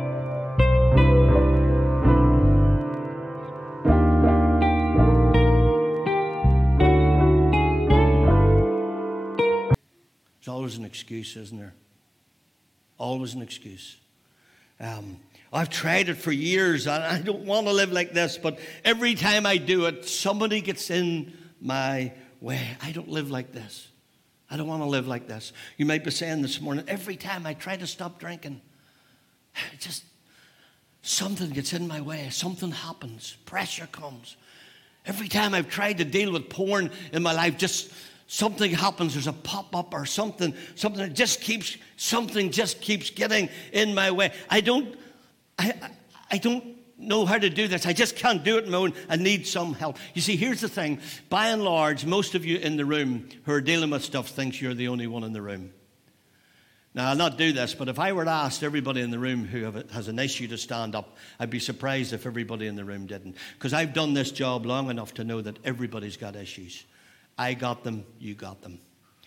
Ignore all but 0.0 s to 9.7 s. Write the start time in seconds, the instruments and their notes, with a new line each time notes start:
Already playing: upright piano C3 C4 D4 E4 G4 A4 B4, clean electric guitar D5
0.58 fingered electric bass B1, clean electric guitar C5
0.91 fingered electric bass C2, upright piano C3 C4 D4
0.96 upright piano E4 B4, clean electric guitar B4
1.28 upright piano C3 C4 D4
1.33 upright piano E4 D5
2.01 fingered electric bass B1, upright piano D3 C4 D4
2.07 upright piano E4 B4
2.41 fingered electric bass G1
3.85 fingered electric bass D#2, upright piano D#3 A#3 D4
3.90 upright piano F4 G4
4.22 upright piano D#3 A#3 D4
4.27 upright piano F4 G4
4.62 clean electric guitar G4
4.94 fingered electric bass A#1, upright piano D#3 A#3 D4
4.99 upright piano F4 A4
5.07 upright piano A#4
5.34 fingered electric bass A#1, clean electric guitar A#4
6.07 clean electric guitar G4
6.44 fingered electric bass C2
6.77 fingered electric bass D2, upright piano D3 A3 C#4, clean electric guitar F#4
6.82 upright piano E4 F#4
7.14 upright piano D3 A3 C#4
7.18 upright piano E4 F#4
7.53 clean electric guitar G#4
7.87 fingered electric bass C#2, upright piano A3 C#4 D4, clean electric guitar A4
7.92 upright piano E4 G#5
8.23 fingered electric bass G1, upright piano G3 D4 E4
8.28 upright piano F4 A4 B4
9.39 clean electric guitar A#4
9.70 upright piano C3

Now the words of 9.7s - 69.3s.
There's always an excuse, isn't there? Always an excuse. Um, I've tried it for years and I don't want to live like this, but every time I do it, somebody gets in my way. I don't live like this. I don't want to live like this. You might be saying this morning, every time I try to stop drinking, just something gets in my way. Something happens. Pressure comes. Every time I've tried to deal with porn in my life, just something happens. There's a pop up or something. Something just keeps something just keeps getting in my way. I don't. I, I don't know how to do this. I just can't do it my own. I need some help. You see, here's the thing. By and large, most of you in the room who are dealing with stuff thinks you're the only one in the room. Now, I'll not do this, but if I were to ask everybody in the room who has an issue to stand up, I'd be surprised if everybody in the room didn't. Because I've done this job long enough to know that everybody's got issues. I got them, you got them.